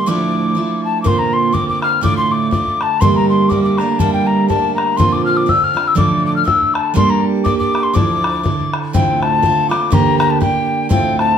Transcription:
0.06 steel-string acoustic guitar D2 A2 F3 A3 D4 E4, tin whistle D6
0.55 steel-string acoustic guitar F3 A3 D4 E4
0.84 tin whistle A5
1.02 steel-string acoustic guitar A#2 D3 A#3 C4 F4, tin whistle D6, bodhran
1.07 tin whistle C6
1.19 tin whistle A#5
1.33 tin whistle C6
1.53 steel-string acoustic guitar D3 A#3 C4 F4, tin whistle D6, bodhran
1.69 tin whistle D6, bodhran
1.82 tin whistle F6, bodhran
2.01 steel-string acoustic guitar A2 D3 A3 D4 F4, tin whistle D6, bodhran
2.17 tin whistle C6
2.32 tin whistle D6
2.51 steel-string acoustic guitar D3 A3 D4 F4, tin whistle D6, bodhran
2.67 bodhran
2.81 tin whistle A5, bodhran
3.01 steel-string acoustic guitar G2 D3 G3 A3 A#3 D4, tin whistle C6, bodhran
3.16 tin whistle A#5
3.29 tin whistle C6
3.49 steel-string acoustic guitar G3 A3 A#3 D4, tin whistle D6, bodhran
3.64 tin whistle D6, bodhran
3.78 steel-string acoustic guitar A3 A#3 D4, tin whistle A#5, bodhran
3.82 steel-string acoustic guitar G3
3.99 steel-string acoustic guitar G2 D3 G3 A3 A#3 D4, tin whistle A5, bodhran
4.13 tin whistle G5
4.27 tin whistle A#5
4.48 steel-string acoustic guitar G3 A3 A#3 D4, tin whistle A5, bodhran
4.75 tin whistle A#5, bodhran
4.97 steel-string acoustic guitar A#2 D3 F3 C4 D4 F4, tin whistle C6, bodhran
5.13 tin whistle D6
5.26 tin whistle F6
5.37 tin whistle D6
5.46 steel-string acoustic guitar D3 C4 D4 F4, tin whistle E6, bodhran
5.63 tin whistle F6, bodhran
5.74 steel-string acoustic guitar D3 C4 D4 F4, bodhran
5.88 tin whistle E6
5.95 steel-string acoustic guitar A2 D3 F3 A3 D4 A4, tin whistle D6, bodhran
6.26 tin whistle D6
6.36 tin whistle F6
6.44 steel-string acoustic guitar D3 A3 D4 A4, tin whistle E6, bodhran
6.62 bodhran
6.74 tin whistle A5, bodhran
6.94 steel-string acoustic guitar G3 A#3 D4 G4 A4, tin whistle C6, bodhran
7.10 tin whistle A#5
7.44 steel-string acoustic guitar A#3 D4 G4 A4, tin whistle D6, bodhran
7.59 tin whistle D6, bodhran
7.75 bodhran
7.83 tin whistle C6
7.94 steel-string acoustic guitar D2 D3 F3 D4 E4 A4, tin whistle D6, bodhran
8.24 bodhran
8.43 steel-string acoustic guitar D3 D4 E4 A4, bodhran
8.60 bodhran
8.73 bodhran
8.93 steel-string acoustic guitar D2 A2 D3 A3 C4 F4, tin whistle G5, bodhran
9.22 tin whistle A5, bodhran
9.43 steel-string acoustic guitar D3 A3 C4 F4, bodhran
9.69 steel-string acoustic guitar D3 A3 C4 F4, tin whistle D6, bodhran
9.90 steel-string acoustic guitar D2 D3 A#3 D4 G4, tin whistle A#5, bodhran
10.19 tin whistle A#5, bodhran
10.30 tin whistle A5
10.41 steel-string acoustic guitar D3 A#3 D4 G4, tin whistle G5, bodhran
10.89 steel-string acoustic guitar D2 A2 D3 A3 C4 F4, tin whistle G5, bodhran
11.19 tin whistle A5, bodhran

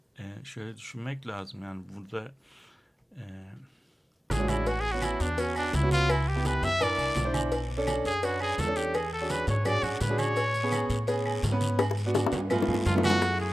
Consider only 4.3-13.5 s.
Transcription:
4.30 upright bass A1, trumpet G#4, cowbell, high conga, low timbale, short guiro, maracas
4.39 grand piano G#3 C#4 D4 F#4
4.48 trumpet E4, cowbell, high conga, low agogo, short guiro, claves, maracas
4.66 trumpet F#4, cowbell, high conga, low agogo, long guiro, maracas
4.80 trumpet G#4, high conga
4.92 grand piano B3 C#4 F#4, trumpet F#4
5.02 trumpet E4, cowbell, high conga, low timbale, low agogo, short guiro, claves, maracas
5.20 upright bass E2, trumpet D4, cowbell, high conga, short guiro, maracas
5.38 grand piano B3 C#4 F#4, trumpet C#4, cowbell, high conga, low agogo, long guiro, maracas
5.56 trumpet D4, high conga, low agogo, claves, maracas
5.73 upright bass C#2, trumpet E4, cowbell, high conga, low timbale, short guiro, maracas
5.83 grand piano B3 C#4 F#4
5.91 trumpet F4, cowbell, high conga, short guiro, maracas
6.09 trumpet E4, cowbell, high conga, low agogo, long guiro, claves, maracas
6.27 trumpet G4, high conga
6.36 grand piano B3 E4 G4
6.45 trumpet B4, cowbell, high conga, low timbale, low agogo, short guiro, maracas
6.62 upright bass F#2, trumpet E5, cowbell, high conga, short guiro, maracas
6.80 grand piano D4 E4 A#4, trumpet D5, cowbell, high conga, low conga, low agogo, long guiro, claves, maracas
6.98 upright bass C2, high conga, low agogo, maracas
7.16 upright bass B1, cowbell, high conga, low timbale, short guiro, maracas
7.25 grand piano D4 E4 C5
7.34 cowbell, high conga, low agogo, short guiro, claves, maracas
7.52 cowbell, low agogo, long guiro, maracas
7.70 high conga
7.77 grand piano C#4 D4 A4
7.87 cowbell, high conga, low timbale, low agogo, short guiro, claves, maracas
8.04 upright bass F#2, trumpet G#4, cowbell, high conga, short guiro, maracas
8.23 grand piano C#4 D4 B4, trumpet F#4, cowbell, high conga, low agogo, long guiro, maracas
8.40 trumpet G#4, high conga, low agogo, claves
8.58 upright bass E2, trumpet A4, cowbell, high conga, low timbale, short guiro, maracas
8.67 grand piano C#4 D4 A4
8.76 trumpet G4, cowbell, short guiro, maracas
8.94 trumpet G#4, cowbell, high conga, low agogo, long guiro, claves, maracas
9.13 trumpet A4, high conga
9.21 grand piano C#4 D4 F#4 G#4
9.29 trumpet B4, cowbell, high conga, low timbale, low agogo, short guiro, maracas
9.47 upright bass G#2, trumpet C#5, cowbell, high conga, short guiro, maracas
9.64 grand piano C#4 D4 F#4 G#4, trumpet D5, cowbell, high conga, low conga, low agogo, long guiro, claves, maracas
9.83 upright bass G#2, trumpet F#4, high conga, low conga, low agogo, maracas
10.01 upright bass A2, trumpet B4, cowbell, high conga, low timbale, short guiro, maracas
10.10 grand piano C#4 D4 F#4 G#4
10.18 trumpet C#5, cowbell, high conga, low agogo, short guiro, claves, maracas
10.36 cowbell, high conga, low agogo, long guiro, maracas
10.54 high conga, maracas
10.63 grand piano B3 C#4 G#4
10.72 cowbell, high conga, low timbale, low agogo, short guiro, claves, maracas
10.90 upright bass A2, cowbell, high conga, short guiro, maracas
11.07 grand piano B3 C#4 G#4, cowbell, high conga, low agogo, long guiro, maracas
11.26 high conga, low agogo, claves
11.43 upright bass G#2, cowbell, high conga, low timbale, short guiro, maracas
11.52 grand piano B3 C#4 B4
11.61 cowbell, high conga, short guiro, maracas
11.79 cowbell, high bongo, low agogo, long guiro, claves, maracas
11.91 high bongo
11.97 high conga, maracas
12.06 grand piano B3 D4 F#4
12.14 cowbell, high bongo, high conga, low timbale, low agogo, short guiro, maracas
12.26 high bongo
12.32 upright bass G2, cowbell, high conga, high timbale, short guiro, maracas
12.50 grand piano A3 B3 F4, cowbell, high conga, low conga, low agogo, long guiro, claves, maracas
12.62 low bongo
12.68 upright bass G2, grand piano F5, high conga, low conga, low timbale, low agogo
12.74 low bongo
12.86 upright bass F#2, trumpet F4, grand piano A5, cowbell, high conga, low timbale, short guiro, maracas
12.95 grand piano A3 B3 F4, low bongo
13.03 trumpet F#4, cowbell, high conga, low timbale, low agogo, short guiro, claves, maracas
13.10 low bongo
13.21 grand piano A3 E4 G#4, high bongo, long guiro, maracas
13.39 trumpet G#4, high conga, high timbale, maracas

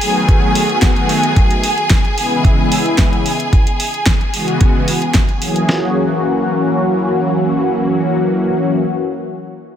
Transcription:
Already playing: violin section G#4 G#5
0.01 analog synth pad D#3 F#3 A3 B3 G#4, open hi-hat
0.28 kick, closed hi-hat
0.55 analog synth pad D#3 F#3 A3 B3 F#4, open hi-hat
0.69 analog synth pad D#3 F#3 A3 B3 F#4, closed hi-hat
0.82 kick, snare, closed hi-hat
0.96 analog synth pad D#3 F#3 A3 B3 F#4, closed hi-hat
1.09 open hi-hat
1.23 closed hi-hat
1.36 kick, closed hi-hat
1.51 closed hi-hat
1.63 open hi-hat
1.78 closed hi-hat
1.90 kick, snare, closed hi-hat
2.05 closed hi-hat
2.17 analog synth pad C#3 E3 G#3 B3 E4, open hi-hat
2.44 kick, closed hi-hat
2.72 open hi-hat
2.86 closed hi-hat
2.98 analog synth pad C#3 E3 G#3 B3 E4, kick, snare, closed hi-hat
3.13 closed hi-hat
3.26 open hi-hat
3.40 closed hi-hat
3.53 kick, closed hi-hat
3.67 closed hi-hat
3.80 open hi-hat
3.94 closed hi-hat
4.06 kick, snare, closed hi-hat
4.21 closed hi-hat
4.33 analog synth pad C#3 E3 G#3 B3 F#4, open hi-hat
4.48 closed hi-hat
4.61 kick, closed hi-hat
4.88 open hi-hat
5.02 closed hi-hat
5.14 kick, snare, closed hi-hat
5.29 closed hi-hat
5.41 analog synth pad E3 F#3 A#3 C#4 G#4, open hi-hat
5.56 closed hi-hat
5.67 analog synth pad E3 F#3 A#3 C#4 F#4, snare

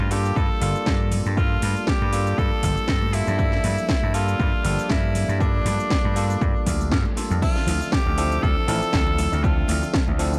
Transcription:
Already playing: tenor saxophone F4
0.00 slap bass G2
0.11 tine electric piano G3 A#3 D4 F4 A4, tenor saxophone G4, open hi-hat, shaker
0.25 shaker
0.36 slap bass G2, tenor saxophone A4, kick, shaker
0.61 slap bass G1, tine electric piano G3 A#3 D4 F4 A4, open hi-hat, shaker
0.75 shaker
0.86 slap bass G2, kick, snare, shaker
1.11 open hi-hat, low conga, shaker
1.26 slap bass G2, shaker
1.36 tine electric piano G3 A#3 D4 F4 A4, tenor saxophone F4, kick, shaker
1.62 slap bass G2, open hi-hat, high conga, shaker
1.76 shaker
1.87 tenor saxophone G4, kick, snare, shaker
2.01 slap bass G2, high conga
2.12 tine electric piano G3 A#3 D4 F4 A4, open hi-hat, shaker
2.27 shaker
2.38 slap bass G2, tenor saxophone A4, kick, shaker
2.63 slap bass G1, kick, open hi-hat, low conga, shaker
2.77 muted slap bass stroke, shaker
2.88 slap bass G2, kick, snare, shaker
3.02 high conga
3.13 tine electric piano G3 A#3 D4 F4 A4, tenor saxophone E4, open hi-hat, shaker
3.27 slap bass G2, low conga, shaker
3.38 tine electric piano F3 G3 A#3 D4 A4, kick, shaker
3.52 snare
3.63 slap bass G2, open hi-hat, high conga, low conga, shaker
3.78 shaker
3.89 kick, snare, shaker
4.02 slap bass G2, high conga
4.14 tine electric piano G3 A#3 D4 F4 A4, tenor saxophone F4, open hi-hat, shaker
4.28 shaker
4.40 slap bass G2, kick, shaker
4.64 slap bass G1, tine electric piano F3 G3 A#3 D4 A4, open hi-hat, shaker
4.79 shaker
4.90 slap bass G2, tenor saxophone E4, kick, snare, shaker
5.15 open hi-hat, low conga, shaker
5.29 slap bass G2, shaker
5.39 tine electric piano G3 A#3 D4 F4 A4, tenor saxophone D4, kick, shaker
5.65 slap bass G2, open hi-hat, high conga, low conga, shaker
5.80 shaker
5.90 kick, snare, shaker
6.04 slap bass G2, high conga
6.15 tine electric piano G3 A#3 D4 F4 A4, open hi-hat, shaker
6.30 shaker
6.41 slap bass G2, kick, shaker
6.66 slap bass D2, kick, open hi-hat, low conga, shaker
6.81 shaker
6.92 slap bass G2, kick, snare, shaker
7.05 high conga
7.16 tine electric piano G3 A#3 D4 F4 A4, open hi-hat, shaker
7.31 slap bass F2, low conga, shaker
7.41 synth arpeggio sound C3, tine electric piano F3 C4 D4 A4 E5, tenor saxophone F4, kick, crash, shaker
7.56 synth arpeggio sound D3, snare
7.67 slap bass D2, synth arpeggio sound E3, open hi-hat, high conga, low conga, shaker
7.81 synth arpeggio sound D3, shaker
7.92 synth arpeggio sound C3, tenor saxophone G4, kick, snare, shaker
8.06 slap bass D2, synth arpeggio sound D3, high conga
8.17 synth arpeggio sound E3, tine electric piano F3 C4 D4 E4 A4, open hi-hat, shaker
8.31 synth arpeggio sound D3, shaker
8.42 slap bass D2, synth arpeggio sound C3, tenor saxophone A4, kick, shaker
8.57 synth arpeggio sound D3
8.67 slap bass A1, synth arpeggio sound E3, tine electric piano F3 C4 D4 E4 A4, open hi-hat, shaker
8.82 synth arpeggio sound D3, shaker
8.93 slap bass D2, synth arpeggio sound C3, kick, snare, shaker
9.07 synth arpeggio sound D3, high conga
9.18 synth arpeggio sound E3, open hi-hat, low conga, shaker
9.32 slap bass D2, synth arpeggio sound D3, shaker
9.43 synth arpeggio sound C3, tine electric piano F3 C4 D4 A4 E5, tenor saxophone F4, kick, shaker
9.58 synth arpeggio sound D3
9.68 slap bass D2, synth arpeggio sound E3, open hi-hat, high conga, shaker
9.83 synth arpeggio sound D3, shaker
9.94 synth arpeggio sound C3, kick, snare, shaker
10.08 slap bass D2, synth arpeggio sound D3, high conga
10.18 synth arpeggio sound E3, tine electric piano F3 C4 D4 E4 A4, open hi-hat, shaker
10.33 synth arpeggio sound D3, shaker

